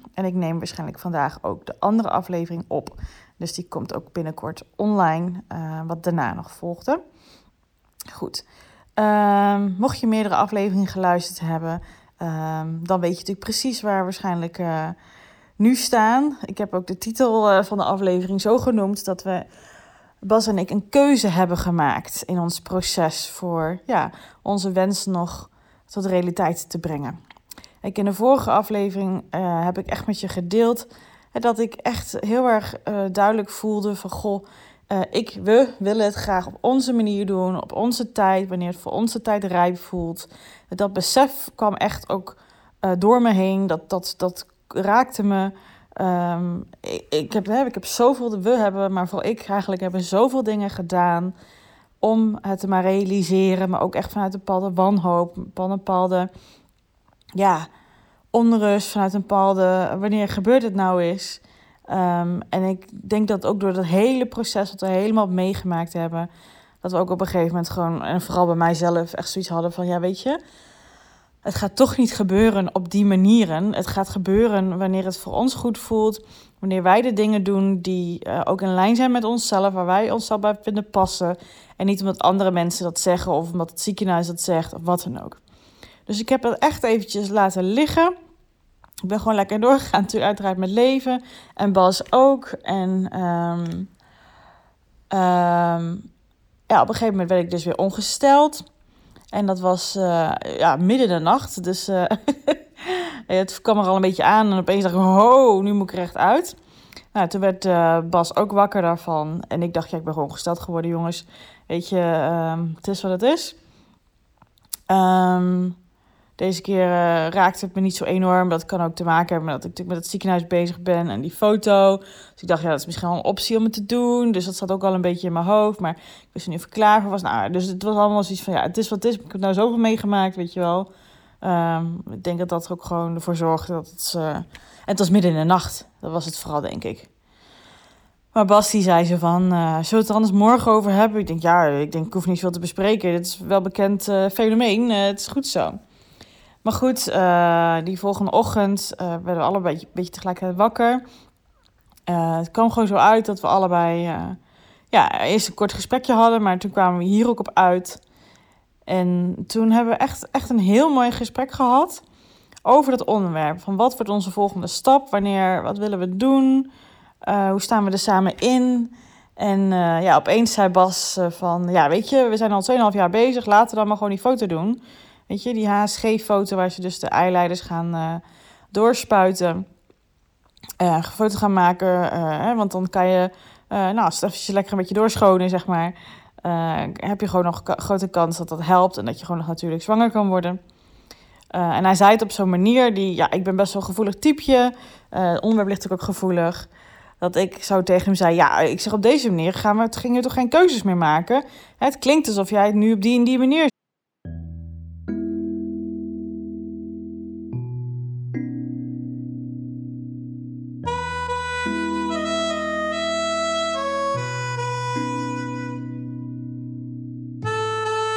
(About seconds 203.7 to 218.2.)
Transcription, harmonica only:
210.87 211.24 B4 medium
211.28 212.13 B4 medium
212.11 212.18 E5 medium
212.16 212.27 D#5 medium
212.25 212.53 E5 medium
212.52 212.95 D#5 medium
212.93 213.78 E5 medium
213.76 214.18 C#5 medium
214.17 214.56 B4 medium
214.58 215.75 B4 medium
217.45 217.81 A4 medium
217.85 218.17 A4 medium

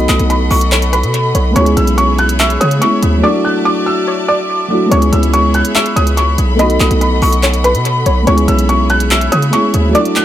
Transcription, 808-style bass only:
0.09 0.19 B1 loud
0.19 0.50 B1 loud
0.51 1.05 B1 loud
1.03 1.33 B2 loud
1.35 1.55 B1 loud
1.56 1.76 C#2 loud
1.77 2.57 B1 loud
2.61 2.81 C#3 loud
3.03 3.23 D2 loud
4.92 5.12 C#2 loud
5.12 5.63 C#2 loud
5.96 6.37 C#2 loud
6.38 6.79 B1 loud
6.80 6.90 B1 loud
6.91 7.21 B1 loud
7.22 7.76 B1 loud
7.75 8.05 B2 loud
8.06 8.26 B1 loud
8.27 8.47 C#2 loud
8.48 9.29 B1 loud
9.32 9.52 C#3 loud
9.74 9.94 D2 loud

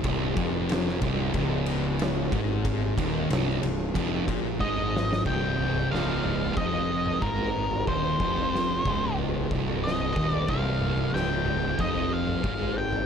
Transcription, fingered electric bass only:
0.05 0.35 C1 medium
0.37 0.98 F1 loud
1.02 1.32 C1 loud
1.34 2.28 C#1 loud
2.32 2.93 G#1 loud
2.98 3.28 D#1 loud
3.30 3.60 C1 loud
3.62 3.93 C1 medium
3.96 4.26 F1 loud
4.28 4.58 A#1 medium
4.61 5.22 G#1 medium
5.26 5.87 C1 medium
5.92 6.53 C#1 medium
6.57 7.18 F1 loud
7.22 7.83 G#1 loud
7.87 8.18 D#1 medium
8.20 8.81 F1 medium
8.86 9.47 C#1 loud
9.51 10.12 C1 medium
10.16 10.46 D#1 loud
10.49 11.10 C1 medium
11.13 11.75 C#1 medium
11.79 12.40 F1 loud
12.44 13.05 G#1 medium

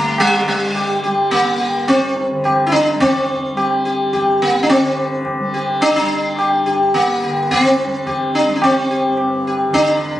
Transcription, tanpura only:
0.00 1.69 G2 medium
0.00 2.31 D3 medium
0.00 0.46 G3 medium
0.46 1.07 G3 medium
1.07 2.94 G3 soft
1.69 4.15 G2 soft
2.31 4.77 D3 medium
2.94 3.55 G3 medium
3.55 5.40 G3 medium
4.15 6.62 G2 soft
4.78 7.24 D3 medium
5.40 6.01 G3 medium
6.01 7.85 G3 medium
6.62 9.06 G2 medium
7.25 9.68 D3 soft
7.85 8.47 G3 medium
8.47 10.19 G3 medium
9.06 10.19 G2 medium
9.68 10.19 D3 medium

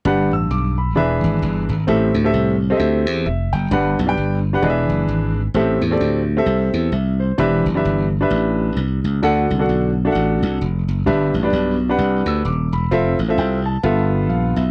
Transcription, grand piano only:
0.05 0.74 G2 medium
0.05 0.30 D4 medium
0.05 0.31 G4 medium
0.05 0.31 B4 medium
0.05 0.32 F#5 medium
0.33 0.50 E6 medium
0.51 0.76 D6 medium
0.78 1.21 B5 medium
0.96 1.65 E3 medium
0.96 1.72 D4 medium
0.96 1.73 G#4 medium
0.96 1.73 B4 medium
0.96 1.73 E5 medium
1.87 2.57 A2 medium
1.87 2.13 C4 medium
1.87 2.13 G4 medium
1.87 2.13 A4 medium
1.87 2.14 E5 medium
2.24 2.54 C4 medium
2.24 2.54 G4 medium
2.24 2.54 A4 medium
2.24 2.55 E5 medium
2.70 3.25 C4 medium
2.70 3.25 G4 medium
2.70 3.26 A4 medium
2.70 2.75 D#5 medium
2.77 3.25 E5 medium
3.26 3.51 E5 medium
3.53 3.96 G5 medium
3.71 4.40 G2 medium
3.71 3.96 D4 medium
3.71 3.97 G4 medium
3.71 3.97 B4 medium
3.71 3.97 F#5 medium
4.07 4.37 D4 medium
4.07 4.37 G4 medium
4.07 4.38 B4 medium
4.07 4.38 G5 medium
4.53 4.61 D4 medium
4.53 4.63 G4 medium
4.53 4.62 B4 medium
4.53 4.64 F#5 medium
4.62 5.32 E3 medium
4.62 5.39 D4 medium
4.62 5.39 G#4 medium
4.62 5.40 B4 medium
4.62 4.70 D#5 medium
4.70 5.43 E5 medium
5.55 6.24 A2 medium
5.55 5.80 C4 medium
5.55 5.80 G4 medium
5.55 5.81 A4 medium
5.55 5.81 E5 medium
5.91 6.21 C4 medium
5.91 6.21 G4 medium
5.91 6.21 A4 medium
5.91 6.22 D5 medium
6.37 6.92 C4 medium
6.37 6.92 G4 medium
6.37 6.93 A4 medium
6.37 6.91 E5 medium
6.93 7.18 E5 medium
7.20 7.63 C5 medium
7.38 8.08 E3 medium
7.38 7.64 D4 medium
7.38 7.64 G4 medium
7.38 7.64 B4 medium
7.38 7.65 E5 medium
7.75 8.05 D4 medium
7.75 8.05 G4 medium
7.75 8.06 B4 medium
7.75 8.06 E5 medium
8.21 8.77 D4 medium
8.21 8.77 G4 medium
8.21 8.77 B4 medium
8.21 8.78 E5 medium
9.22 9.92 D3 medium
9.22 9.48 D4 medium
9.22 9.48 F#4 medium
9.22 9.49 A4 medium
9.22 9.49 F#5 medium
9.59 9.89 D4 medium
9.59 9.89 F#4 medium
9.59 9.90 A4 medium
9.59 9.90 F#5 medium
10.05 10.61 D4 medium
10.05 10.61 F#4 medium
10.05 10.62 A4 medium
10.05 10.10 E5 medium
10.12 10.64 F#5 medium
11.06 11.76 G2 medium
11.06 11.32 D4 medium
11.06 11.32 G4 medium
11.06 11.32 B4 medium
11.06 11.33 E5 medium
11.43 11.73 D4 medium
11.43 11.74 G4 medium
11.43 11.74 B4 medium
11.43 11.74 D5 medium
11.89 12.45 D4 medium
11.89 12.45 G4 medium
11.89 12.46 B4 medium
11.89 12.46 F#5 medium
12.28 12.45 E6 medium
12.45 12.71 D6 medium
12.73 13.17 B5 medium
12.91 13.17 C4 medium
12.91 13.17 F4 medium
12.91 13.18 A4 medium
12.91 13.18 E5 medium
13.28 13.58 C4 medium
13.28 13.58 F4 medium
13.28 13.59 A4 medium
13.28 13.59 E5 medium
13.39 13.64 G5 medium
13.66 14.09 A5 medium
13.83 14.53 G2 medium
13.83 14.60 B3 medium
13.83 14.61 F4 medium
13.83 14.61 A4 medium
13.83 14.30 E5 medium
14.29 14.55 F5 medium
14.57 14.70 E5 medium

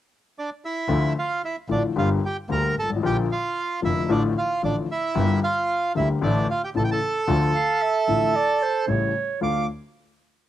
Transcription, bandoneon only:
0.38 0.50 D4 medium
0.38 0.50 D5 medium
0.65 1.13 E4 medium
0.65 1.13 E5 medium
1.19 1.42 F4 medium
1.19 1.42 F5 medium
1.45 1.56 E4 soft
1.45 1.56 E5 medium
1.72 1.83 D4 medium
1.72 1.83 D5 medium
1.98 2.10 F4 medium
1.98 2.10 F5 medium
2.26 2.37 G4 medium
2.26 2.37 G5 medium
2.52 2.75 A#4 medium
2.52 2.75 A#5 medium
2.79 2.90 A4 medium
2.79 2.91 A5 medium
3.06 3.17 G4 medium
3.06 3.17 G5 medium
3.32 3.80 F4 medium
3.32 3.80 F5 medium
3.85 4.09 E4 medium
3.85 4.11 E5 medium
4.11 4.23 D4 medium
4.11 4.23 D5 medium
4.38 4.62 F4 medium
4.38 4.62 F5 medium
4.65 4.76 D4 soft
4.65 4.76 D5 medium
4.92 5.40 E4 medium
4.92 5.40 E5 medium
5.44 5.93 F4 medium
5.44 5.92 F5 medium
5.97 6.09 E4 medium
5.97 6.08 E5 medium
6.23 6.47 D4 medium
6.23 6.47 D5 medium
6.50 6.62 F4 soft
6.50 6.62 F5 medium
6.64 6.70 G4 soft
6.64 6.70 G5 medium
6.77 6.83 A4 medium
6.77 6.82 A5 medium
6.84 6.90 G5 medium
6.91 8.86 A4 medium
6.91 8.85 A5 medium
9.43 9.67 D6 medium

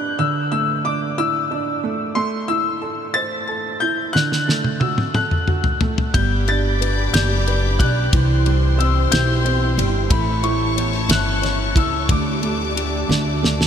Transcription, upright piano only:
0.00 0.16 G3 medium
0.00 0.20 D4 medium
0.00 0.21 B4 medium
0.00 0.16 D5 medium
0.19 2.12 D3 medium
0.52 1.79 A3 medium
0.85 1.49 D4 medium
1.18 2.13 E4 medium
1.51 2.14 D4 medium
1.84 2.15 A3 medium
2.16 4.10 A3 medium
2.49 3.77 E4 medium
2.82 3.47 A4 medium
3.16 4.12 C5 medium
3.48 4.13 A4 medium
3.82 4.14 E4 medium
4.15 6.10 D3 medium
4.48 5.77 A3 medium
4.82 5.46 F#4 soft
5.15 6.11 A4 medium
5.47 6.12 F#4 medium
5.81 6.13 A3 medium
6.15 8.10 G3 medium
6.48 7.77 D4 medium
6.81 7.46 B4 medium
7.14 8.11 D5 medium
7.48 8.12 B4 medium
7.81 8.12 D4 medium
8.13 10.07 E3 medium
8.46 9.74 G3 medium
8.78 9.43 C4 medium
9.11 10.07 E4 medium
9.45 10.09 C4 medium
9.78 10.10 G3 medium
10.10 12.05 A3 medium
10.43 11.72 E4 medium
10.76 11.41 C#5 medium
11.09 12.06 E5 medium
11.42 12.07 C#5 medium
11.75 12.08 E4 medium
12.09 13.06 D3 medium
12.42 13.07 A3 medium
12.76 13.08 G4 medium
13.09 13.66 D3 medium
13.43 13.66 A3 medium

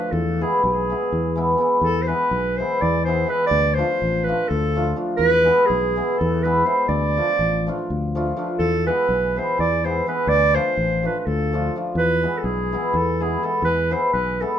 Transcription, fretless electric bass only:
0.13 0.43 E2 medium
0.64 0.93 B1 medium
1.13 1.54 E2 medium
1.82 2.12 E2 medium
2.31 2.62 B1 medium
2.82 3.24 E2 medium
3.51 3.81 D2 loud
4.02 4.32 A1 medium
4.51 4.92 D2 medium
5.19 5.50 E2 medium
5.70 6.00 B1 medium
6.21 6.62 E2 medium
6.89 7.19 D2 loud
7.39 7.69 A1 medium
7.90 8.31 D2 medium
8.59 8.89 E2 medium
9.09 9.39 B1 medium
9.59 10.00 E2 medium
10.27 10.57 D2 medium
10.77 11.07 A1 medium
11.27 11.68 D2 medium
11.95 12.25 E2 medium
12.44 12.75 B1 medium
12.94 13.36 E2 medium
13.62 13.93 E2 medium
14.14 14.44 B1 medium

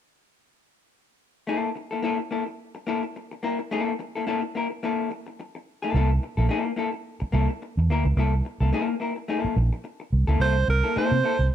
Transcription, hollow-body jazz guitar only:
1.47 1.68 A#3 medium
1.47 1.69 E4 medium
1.47 1.69 A4 medium
1.75 muted hollow-body jazz guitar stroke soft
1.91 2.01 A#3 soft
1.91 2.01 E4 medium
1.91 2.00 A4 medium
2.02 2.18 A#3 medium
2.02 2.18 E4 medium
2.02 2.18 A4 medium
2.19 muted hollow-body jazz guitar stroke soft
2.31 2.42 A#3 medium
2.31 2.43 E4 medium
2.31 2.43 A4 medium
2.46 muted hollow-body jazz guitar stroke soft
2.75 muted hollow-body jazz guitar stroke medium
2.87 3.02 A#3 medium
2.87 3.02 E4 medium
2.87 3.02 A4 medium
3.03 muted hollow-body jazz guitar stroke soft
3.16 muted hollow-body jazz guitar stroke soft
3.31 muted hollow-body jazz guitar stroke soft
3.43 3.58 A#3 medium
3.43 3.58 E4 medium
3.43 3.58 A#4 medium
3.59 muted hollow-body jazz guitar stroke soft
3.71 3.92 A#3 medium
3.71 3.92 E4 medium
3.71 3.93 A4 loud
3.99 muted hollow-body jazz guitar stroke soft
4.15 4.25 A#3 soft
4.15 4.24 E4 medium
4.15 4.24 A4 medium
4.27 4.41 A#3 medium
4.27 4.42 E4 medium
4.27 4.41 A4 medium
4.42 muted hollow-body jazz guitar stroke soft
4.55 4.66 A#3 medium
4.55 4.67 E4 medium
4.55 4.67 A#4 medium
4.70 muted hollow-body jazz guitar stroke soft
4.83 5.08 A#3 medium
4.83 5.09 E4 medium
4.83 5.09 A4 medium
5.11 muted hollow-body jazz guitar stroke soft
5.27 muted hollow-body jazz guitar stroke soft
5.40 muted hollow-body jazz guitar stroke soft
5.55 muted hollow-body jazz guitar stroke soft
5.82 5.94 A#3 medium
5.82 5.95 E4 medium
5.82 5.96 A4 medium
5.95 6.09 A#3 medium
5.95 6.10 E4 medium
5.95 6.10 A4 medium
6.23 muted hollow-body jazz guitar stroke soft
6.37 6.48 A#3 soft
6.37 6.47 E4 medium
6.37 6.46 A4 medium
6.49 6.70 A#3 medium
6.49 6.65 E4 medium
6.49 6.64 A4 medium
6.65 muted hollow-body jazz guitar stroke soft
6.76 6.88 A#3 medium
6.76 6.89 E4 medium
6.76 6.90 A4 medium
6.93 muted hollow-body jazz guitar stroke soft
7.20 muted hollow-body jazz guitar stroke medium
7.32 7.48 A#3 medium
7.32 7.48 E4 medium
7.32 7.48 A4 medium
7.49 muted hollow-body jazz guitar stroke soft
7.62 muted hollow-body jazz guitar stroke soft
7.79 muted hollow-body jazz guitar stroke soft
7.90 8.04 A#3 medium
7.90 8.05 E4 medium
7.90 8.05 A#4 medium
8.05 muted hollow-body jazz guitar stroke soft
8.17 8.32 A#3 medium
8.17 8.32 E4 medium
8.17 8.33 A4 medium
8.45 muted hollow-body jazz guitar stroke soft
8.60 8.70 A#3 soft
8.60 8.70 E4 medium
8.60 8.69 A4 medium
8.73 8.93 A#3 medium
8.73 8.88 E4 medium
8.73 8.86 A4 medium
8.87 muted hollow-body jazz guitar stroke soft
9.00 9.12 A#3 medium
9.00 9.12 E4 medium
9.00 9.13 A#4 medium
9.16 muted hollow-body jazz guitar stroke soft
9.28 9.39 A3 medium
9.28 9.40 D#4 medium
9.28 9.55 A4 medium
9.39 9.54 A#3 medium
9.39 9.55 E4 medium
9.57 muted hollow-body jazz guitar stroke soft
9.73 muted hollow-body jazz guitar stroke soft
9.84 muted hollow-body jazz guitar stroke soft
10.00 muted hollow-body jazz guitar stroke soft
10.27 10.39 A#3 medium
10.27 10.40 E4 medium
10.27 10.39 A4 medium
10.40 10.55 A#3 medium
10.40 10.55 E4 medium
10.40 10.55 A4 medium
10.68 muted hollow-body jazz guitar stroke soft
10.84 10.93 A#3 soft
10.84 10.93 E4 soft
10.84 10.92 A4 medium
10.96 11.16 A#3 medium
10.96 11.11 E4 medium
10.96 11.10 A4 medium
11.11 muted hollow-body jazz guitar stroke soft
11.24 11.35 A#3 medium
11.24 11.35 E4 medium
11.24 11.36 A4 medium
11.40 muted hollow-body jazz guitar stroke soft

